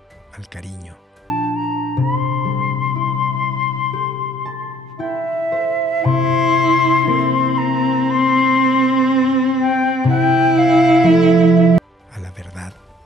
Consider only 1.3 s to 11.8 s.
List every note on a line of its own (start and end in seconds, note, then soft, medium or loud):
1.30 2.03 A#2 soft
1.30 2.03 F3 soft
1.30 3.81 D4 soft
1.30 2.60 F4 soft
1.30 1.57 A5 medium
1.56 2.00 A#5 medium
1.97 5.87 C3 medium
2.01 4.76 C6 medium
2.45 6.09 G3 soft
2.95 4.99 E4 soft
3.93 6.29 G4 soft
4.45 5.90 A5 soft
4.99 7.07 E4 soft
4.99 6.06 E5 medium
4.99 6.55 G5 soft
5.52 7.50 C5 soft
6.04 9.95 C3 medium
6.04 7.09 E4 medium
6.04 7.59 C6 medium
7.07 10.29 A#3 soft
7.07 10.09 C4 medium
7.07 10.08 C4 soft
7.07 10.02 E4 soft
7.57 8.11 A#5 medium
8.10 9.32 C6 medium
9.60 10.03 G5 medium
10.04 11.78 C3 medium
10.04 11.78 E4 medium
10.09 10.59 G5 medium
10.58 11.08 F5 medium
11.03 11.78 F3 soft
11.03 11.78 A3 soft
11.03 11.78 E4 soft
11.03 11.78 E5 medium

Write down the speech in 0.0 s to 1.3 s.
al cariño,